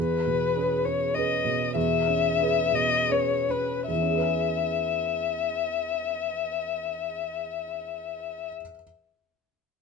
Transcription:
0.00 1.71 E2 soft
0.00 0.87 B4 medium
0.26 0.73 B2 soft
0.56 0.82 C#4 soft
0.56 0.82 G#4 soft
0.56 0.83 B4 soft
0.85 1.14 C#4 soft
0.85 1.17 C#5 medium
1.15 1.42 C#4 soft
1.15 1.42 G#4 soft
1.15 1.42 B4 soft
1.15 1.75 D#5 medium
1.45 1.94 B2 soft
1.74 3.84 E2 soft
1.74 2.76 E5 medium
2.07 2.38 C#4 soft
2.39 2.71 C#4 soft
2.39 2.71 G#4 soft
2.39 2.71 B4 soft
2.72 3.32 B2 soft
2.72 3.13 D#5 medium
3.09 3.44 C#4 soft
3.09 3.45 G#4 soft
3.09 3.45 B4 soft
3.09 3.52 C#5 medium
3.49 3.88 C#4 soft
3.49 3.88 B4 soft
3.88 8.48 E2 soft
3.88 8.49 E5 soft
3.94 8.55 E3 soft
4.02 8.62 C#4 soft
4.08 8.69 G#4 soft
4.15 8.76 B4 soft
4.22 8.83 G#5 soft

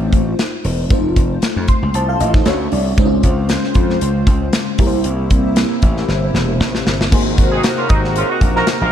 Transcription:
0.00 0.86 A3 medium
0.00 0.87 C4 medium
0.00 0.87 D#4 medium
0.00 0.87 F4 medium
0.00 0.87 C5 medium
0.12 0.33 A1 medium
0.12 kick medium
0.12 closed hi-hat medium
0.39 snare loud
0.39 closed hi-hat medium
0.65 0.85 E1 medium
0.65 open hi-hat medium
0.90 1.11 F1 loud
0.90 1.92 A3 medium
0.90 1.92 C4 medium
0.90 1.92 D#4 medium
0.90 1.93 F4 medium
0.90 1.93 C5 medium
0.90 kick loud
0.90 closed hi-hat loud
1.16 1.37 F1 medium
1.16 kick medium
1.16 closed hi-hat medium
1.42 snare loud
1.42 closed hi-hat medium
1.56 1.66 F2 loud
1.68 1.92 C6 medium
1.68 kick medium
1.68 closed hi-hat soft
1.82 1.92 C#2 medium
1.94 2.15 C2 medium
1.94 2.08 C5 medium
1.94 2.19 A5 medium
1.94 closed hi-hat medium
2.09 2.20 A4 medium
2.09 2.19 F5 medium
2.20 2.41 A1 medium
2.20 2.34 D#5 medium
2.20 2.44 F5 medium
2.20 closed hi-hat medium
2.34 2.59 D#4 soft
2.34 2.59 C5 medium
2.34 kick medium
2.34 snare soft
2.45 2.67 D2 loud
2.45 2.97 A3 medium
2.45 2.97 C#4 medium
2.45 2.98 D4 medium
2.45 2.98 F#4 medium
2.45 2.98 C#5 medium
2.45 2.70 E5 medium
2.45 snare loud
2.45 closed hi-hat medium
2.72 2.93 C2 medium
2.72 2.96 D5 medium
2.72 open hi-hat medium
2.97 3.19 C#2 loud
2.97 4.78 C#3 medium
2.97 4.75 G#3 medium
2.97 4.75 C4 medium
2.97 4.76 C#4 medium
2.97 3.05 D#4 medium
2.97 4.78 F4 medium
2.97 4.77 C5 medium
2.97 4.76 C5 medium
2.97 kick loud
2.97 closed hi-hat loud
3.05 4.79 F4 medium
3.23 3.56 C#2 medium
3.23 kick medium
3.23 closed hi-hat medium
3.49 snare loud
3.49 closed hi-hat medium
3.64 snare soft
3.74 3.96 F2 medium
3.74 kick medium
3.74 closed hi-hat soft
3.90 snare soft
4.01 4.22 C#2 loud
4.01 closed hi-hat medium
4.27 4.48 C#2 loud
4.27 kick medium
4.27 closed hi-hat medium
4.53 snare loud
4.53 closed hi-hat medium
4.78 5.00 C2 loud
4.78 7.10 C3 medium
4.78 6.82 A#3 medium
4.78 7.10 A#3 medium
4.78 6.82 C4 medium
4.78 6.82 E4 medium
4.78 7.10 E4 medium
4.78 6.83 G4 medium
4.78 4.86 A#4 medium
4.78 kick loud
4.78 open hi-hat medium
4.87 6.86 C5 medium
5.04 5.26 C2 loud
5.04 closed hi-hat medium
5.30 5.63 C2 medium
5.30 kick medium
5.30 closed hi-hat medium
5.56 snare loud
5.56 closed hi-hat medium
5.82 6.03 A1 medium
5.82 kick medium
5.82 closed hi-hat soft
5.97 snare soft
6.08 6.29 G1 medium
6.08 snare medium
6.34 6.60 E1 loud
6.34 snare medium
6.60 6.81 A1 medium
6.60 snare medium
6.75 snare medium
6.86 7.07 G1 medium
6.86 snare medium
7.01 snare medium
7.12 7.33 G#1 loud
7.12 8.92 C3 medium
7.12 8.89 A#3 medium
7.12 8.90 D#4 medium
7.12 8.90 F#4 medium
7.12 8.92 F#4 medium
7.12 8.90 G#4 medium
7.12 8.92 A#4 medium
7.12 8.91 C5 medium
7.12 kick loud
7.12 crash loud
7.38 7.59 G#1 loud
7.38 kick medium
7.38 closed hi-hat medium
7.52 7.62 C4 medium
7.52 7.61 D#4 medium
7.52 7.62 G#4 medium
7.64 snare loud
7.64 closed hi-hat medium
7.77 7.87 A#3 medium
7.77 7.87 C#4 medium
7.77 7.87 F4 medium
7.89 8.22 G#1 medium
7.89 8.01 A#3 medium
7.89 8.00 C4 medium
7.89 8.00 D#4 medium
7.89 kick medium
7.89 closed hi-hat medium
8.04 snare soft
8.16 8.27 A#3 medium
8.16 8.27 C#4 medium
8.16 8.27 F4 loud
8.16 closed hi-hat medium
8.30 8.39 C4 medium
8.30 8.39 D#4 medium
8.30 8.39 F#4 medium
8.41 8.62 A#1 medium
8.41 kick medium
8.41 closed hi-hat medium
8.56 8.65 D#4 loud
8.56 8.65 F#4 loud
8.56 8.65 A#4 loud
8.56 snare soft
8.67 snare loud
8.67 closed hi-hat medium
8.81 8.91 A#1 medium
8.81 8.92 D#4 medium
8.81 8.92 F4 medium
8.81 8.92 A#4 loud

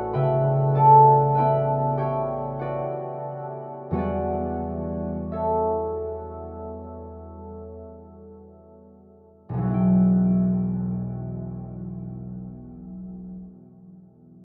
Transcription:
0.00 2.77 A1 soft
0.00 0.49 B3 soft
0.00 0.49 E4 soft
0.00 2.60 F#4 soft
0.00 0.74 A4 medium
0.00 0.13 B4 soft
0.00 1.98 C#5 medium
0.00 0.75 D5 soft
0.00 0.13 E5 medium
0.00 0.75 F#5 medium
0.00 0.13 G5 medium
0.00 0.47 A5 medium
0.00 0.12 B5 medium
0.13 4.00 C#3 soft
0.13 1.34 B4 soft
0.13 1.36 E5 medium
0.13 1.36 G5 soft
0.13 1.36 B5 medium
0.75 4.00 A4 soft
0.75 2.60 D5 soft
0.75 2.58 F#5 soft
0.75 3.99 A5 medium
1.35 3.93 B3 soft
1.35 5.28 E4 soft
1.35 2.60 B4 medium
1.35 1.98 E5 medium
1.35 1.97 G5 soft
1.39 5.29 B5 medium
1.97 5.87 G4 soft
1.97 4.00 C#5 soft
1.97 5.31 E5 soft
1.97 5.88 G5 medium
2.59 3.92 F#4 soft
2.59 3.94 B4 soft
2.59 3.94 D5 soft
2.59 3.92 F#5 medium
3.91 7.81 E2 soft
3.91 7.81 E3 soft
3.91 7.82 G3 soft
3.91 7.83 B3 soft
3.91 7.83 F#4 soft
3.91 7.84 F#5 medium
3.95 7.85 B4 soft
3.95 7.88 D5 soft
5.32 9.23 A4 soft
5.32 9.23 C#5 soft
5.32 9.22 E5 soft
9.49 13.39 E1 soft
9.54 13.44 B1 soft
9.54 13.48 E3 soft
9.62 13.32 F#3 soft
9.67 12.89 B3 soft
9.67 12.93 E4 soft
9.74 12.96 G5 soft

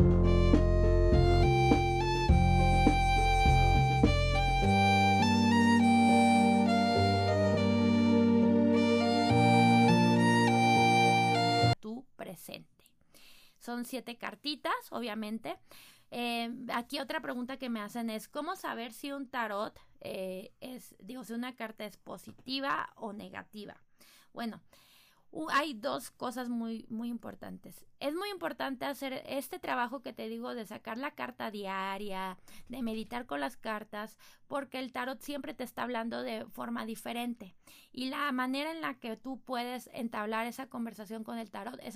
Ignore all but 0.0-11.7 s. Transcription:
0.00 1.08 F1 medium
0.00 2.27 F3 medium
0.00 2.26 F4 medium
0.00 0.82 A4 medium
0.00 0.24 C5 medium
0.10 snare soft
0.24 2.26 C5 medium
0.24 0.55 D5 medium
0.24 snare soft
0.53 1.15 D#5 medium
0.53 snare medium
0.83 2.26 A4 medium
0.83 snare soft
1.12 1.40 F1 loud
1.12 1.44 F5 medium
1.12 kick medium
1.12 snare soft
1.42 1.69 C2 loud
1.42 2.02 G5 loud
1.42 snare soft
1.71 2.26 F1 medium
1.71 snare medium
2.00 2.29 A5 loud
2.00 snare soft
2.15 snare soft
2.29 3.42 F1 loud
2.29 4.63 F3 medium
2.29 4.01 G5 loud
2.29 kick medium
2.29 snare soft
2.58 4.60 C5 medium
2.58 snare soft
2.73 snare soft
2.87 snare medium
3.16 4.60 A4 medium
3.16 snare soft
3.45 3.73 F1 medium
3.45 kick medium
3.45 snare soft
3.75 4.03 C2 medium
3.75 snare soft
3.90 snare soft
4.03 4.60 F1 medium
4.03 4.37 D5 medium
4.03 snare medium
4.33 4.64 G5 loud
4.33 snare soft
4.48 snare soft
4.60 6.94 G2 medium
4.60 9.24 G3 medium
4.60 11.73 D4 medium
4.60 11.73 A#4 medium
4.66 5.24 G5 loud
5.20 7.53 A#3 medium
5.20 5.53 A5 loud
5.51 5.80 A#5 loud
5.81 6.64 G5 loud
6.08 8.42 D5 medium
6.68 7.29 F5 loud
6.95 9.29 G2 medium
7.28 7.58 D#5 medium
7.54 9.87 A#3 medium
7.54 8.43 D5 medium
8.42 10.76 D5 medium
8.73 9.02 D5 medium
9.01 9.32 F5 loud
9.29 11.59 A#2 medium
9.29 11.73 F3 medium
9.29 9.90 G5 loud
9.88 11.73 F3 medium
9.88 10.17 A5 loud
10.18 10.49 A#5 loud
10.48 11.36 G5 loud
10.76 11.73 A#4 medium
11.35 11.73 F5 loud
11.62 11.73 A#2 medium

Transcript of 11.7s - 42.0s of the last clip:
tu presente. Son siete cartitas, obviamente. Eh, aquí otra pregunta que me hacen es, ¿cómo saber si un tarot eh, es, digo, si una carta es positiva o negativa? Bueno, hay dos cosas muy, muy importantes. Es muy importante hacer este trabajo que te digo de sacar la carta diaria, de meditar con las cartas, porque el tarot siempre te está hablando de forma diferente. Y la manera en la que tú puedes entablar esa conversación con el tarot es